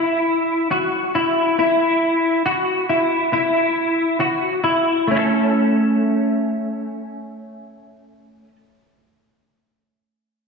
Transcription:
clean electric guitar
Already playing: E4
0.71 F#4
1.15 E4
1.59 E4
2.46 F#4
2.89 E4
3.33 E4
4.20 F#4
4.64 E4
5.07 A3 C#4
5.15 E4 A4

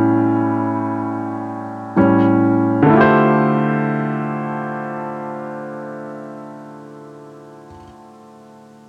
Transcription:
grand piano
Already playing: A2 G3 C#4 G4 E5
1.96 A2 G3 C#4
2.82 D3 A3
2.90 E4 F4
2.97 G4 C5

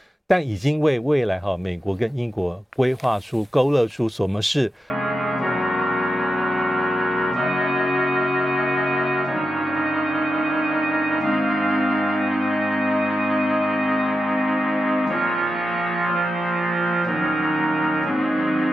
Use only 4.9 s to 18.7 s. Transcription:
pipe organ
Already playing: F1 F2 G#3 C#4 G#4
5.40 E1 E2 F#3 C#4 F#4 A#4
6.35 A#4
7.34 F#1 F#2 A#3 C#4 F#4 D#5
9.26 G1 G2 A#3 C#4 D#4 C#5
9.75 D#5
11.22 G#1 G#2 G#3 C4 D#4 F5
12.17 D#5
15.09 A#1 A#2 F3 A#3 F4 C#5
16.08 C5
17.06 D#1 D#2 F#3 C#4 D#4 A#4
18.05 G#1 G#2 F#3 C4 D#4 G#4

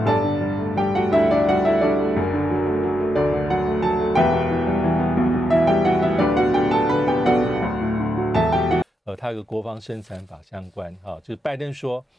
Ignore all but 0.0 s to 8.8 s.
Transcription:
upright piano
0.05 G1 G2 A4 D5 A5
0.24 D3
0.41 G3
0.59 A3
0.76 G3 G4 G5
0.94 A3 F#4 F#5
1.11 D2 D3 E4 E5
1.30 D3 D4 D5
1.48 G3 F#4 F#5
1.65 A3 E4 E5
1.81 G3 D4 F#4 A4 D5
2.00 A3
2.16 F#1 F#2
2.33 D3
2.50 F#3
2.66 A3
2.83 F#3
3.00 A3
3.15 D2 D3 D5
3.33 D3
3.50 F#3 F#5
3.66 A3
3.82 F#3 A5
3.99 A3
4.15 E1 E2 G4 B4 E5 G5
4.33 B2
4.50 E3
4.67 G3
4.84 E3
5.00 B3
5.17 B1 B2
5.34 B2
5.50 E3 E4 E5
5.67 G3 G4 G5
5.85 E3 F#4 F#5
6.02 B3 E4 E5
6.19 D1 D2 D4 G4 B4 D5
6.36 B2 F#4 F#5
6.53 D3 G4 G5
6.71 B3 A4 A5
6.89 D3 B4 B5
7.07 B3 G4 G5
7.25 B1 B2 F#4 A4 D5 F#5
7.44 B2
7.62 D1 D2
7.81 A2
7.99 D3
8.17 F#3
8.34 E1 E2 A4 E5 A5
8.52 B2 G4 G5
8.70 E3 F#4 F#5

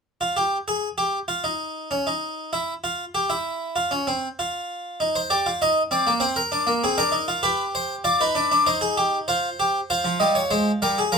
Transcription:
harpsichord
0.21 F4
0.37 G4
0.68 G#4
0.98 G4
1.28 F4
1.44 D#4
1.91 C#4
2.07 D#4
2.53 E4
2.84 F4
3.15 G4
3.30 E4
3.76 F4
3.91 C#4
4.07 C4
4.39 F4
5.00 D#4
5.16 C5
5.30 G4 D5
5.46 F4
5.62 D#4 D#5
5.91 C4 D5
6.07 A#3
6.20 C4 C5
6.36 A#4
6.52 D4
6.67 A#3
6.84 C4 G#4
6.98 D4 A#4
7.12 D#4
7.28 F4
7.43 G4 B4
7.75 C5
8.04 F4 D5
8.21 D#4 B4
8.35 D4
8.51 D4
8.66 D#4 C5
8.81 G#4
8.97 G4
9.28 F4 C5
9.60 G4
9.90 F4 C5
10.04 F3
10.20 G3 D#5
10.35 C#5
10.50 G#3 C5
10.82 G3 A#4
10.98 G#4
11.12 F3 A#4

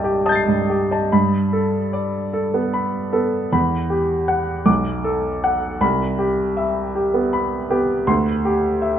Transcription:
grand piano
Already playing: C2 G2 G4 D#5 G5 A5
0.04 G4
0.26 D#5 A5 D#6 G6
0.32 A6 C7
0.48 G2
0.70 G4
0.91 D#5 A5
1.12 G2 B5
1.53 A4
1.93 D5
2.33 A4
2.54 B3
2.74 B5
3.13 B3 A4
3.52 E2 B5
3.90 G4
4.28 F#5
4.66 B1 D6
5.04 A4
5.44 F#5
5.81 C2 B5
6.19 G4
6.57 E5
6.95 G4
7.14 B3
7.33 B5
7.70 B3 G4
8.07 D2 C6
8.45 G4
8.82 E5

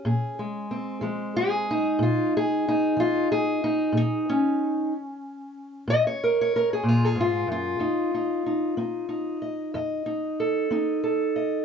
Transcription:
steel-string acoustic guitar
Already playing: C#4
0.05 A#2 G#4
0.39 G#3
0.71 C4
1.01 F3 G#3
1.37 G#4
1.71 D#4
1.99 A#2 F4
2.37 G#4
2.68 D#4
2.97 F3 F4
3.32 G#4
3.64 D#4
3.92 A#2
3.97 D#4
4.30 C#4
5.88 A#2 D#5
6.07 C#5
6.24 A#4
6.41 C#5
6.56 A#4
6.73 G#4
6.83 A#2
6.88 F4
7.04 G#4
7.15 G#2
7.21 F4
7.47 F#2
7.52 F4
7.79 F2 D#4
8.14 D#4
8.46 D#4
8.77 C4 D#4
9.09 D#4
9.42 D#5
9.74 F2 D#5
10.06 D#4
10.40 A4
10.71 C4 D#4
11.04 A4
11.36 D#5

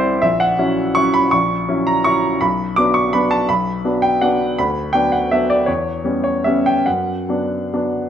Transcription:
grand piano
Already playing: C2 G3 C4 E4 C5 D5 E5
0.22 A#1 E5
0.40 F#5
0.59 F#3 C#4 E4
0.95 F#3 C#4 E4 C#6
1.14 B5
1.31 A#1 C#6
1.69 F#3 C#4 E4
1.87 A#5
2.04 F#3 C#4 E4 C#6
2.41 B1 B5
2.76 F#3 B3 D4 D6
2.94 C#6
3.13 F#3 B3 D4 B5
3.31 A5
3.49 B1 B5
3.85 F#3 B3 D4
4.02 G5
4.21 F#3 B3 D4 F#5
4.59 D2 B5
4.93 F#3 B3 D4 G5
5.12 F#5
5.31 F#3 B3 D4 E5
5.50 D5
5.66 E2 C#5
6.04 G3 B3 C#4
6.24 C#5
6.44 G3 B3 C#4 E5
6.66 G5
6.86 F#2 F#5
7.29 F#3 B3 D4
7.74 F#3 B3 D4

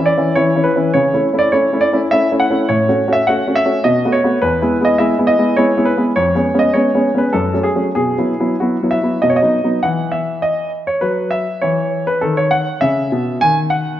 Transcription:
grand piano
0.00 E3 C#4 E4
0.06 D5
0.18 E3 C#4 E4
0.35 E3 C#4 E4 C#5
0.55 E3 C#4 E4
0.64 B4
0.76 E3 C#4 E4
0.94 C#3 C#5
1.13 A3 C#4 E4
1.33 A3 C#4 E4
1.39 D5
1.52 A3 C#4 E4 C#5
1.73 A3 C#4 E4
1.81 D5
1.92 A3 C#4 E4
2.11 A3 C#4 E4 E5
2.31 A3 C#4 E4
2.40 F#5
2.50 A3 C#4 E4
2.69 A2 C#5
2.88 A3 C#4 F#4
3.08 A3 C#4 F#4
3.13 E5
3.27 A3 C#4 F#4 F#5
3.47 A3 C#4 F#4
3.56 E5
3.65 A3 C#4 F#4
3.84 B2 D#5
4.05 A3 B3 F#4
4.12 C#5
4.24 A3 B3 F#4
4.42 E2 B4
4.62 G#3 B3 E4
4.81 G#3 B3 E4 D#5
4.98 G#3 B3 E4 E5
5.18 G#3 B3 E4
5.27 D#5
5.38 G#3 B3 E4
5.57 G#3 B3 E4 C#5
5.77 G#3 B3 E4
5.85 B4
5.97 G#3 B3 E4
6.16 F2 C#5
6.35 G#3 B3 C#4
6.54 G#3 B3 C#4
6.59 D#5
6.73 G#3 B3 C#4 C#5
6.94 G#3 B3 C#4
7.15 G#3 B3 C#4 B4
7.33 F#2 A4
7.53 F#3 A3 C#4
7.63 G#4
7.75 F#3 A3 C#4
7.95 B2 G#4
8.18 F#3 B3 E4
8.40 F#3 B3 E4
8.60 F#3 B3 E4 F#4
8.83 F#3 B3 E4
8.91 E5
9.03 F#3 B3 E4
9.22 B2 D#5
9.30 C#5
9.36 D#5
9.42 F#3 B3 D#4
9.64 F#3 B3 D#4
9.83 E3 F#5
10.12 E5
10.42 D#5
10.87 C#5
11.01 F#3 B4
11.31 E5
11.62 E3 C#5
12.07 B4
12.21 D#3 A4
12.37 C#5
12.51 F#5
12.81 C#3 E5
13.12 B2
13.41 D#3 G#5
13.70 F#5

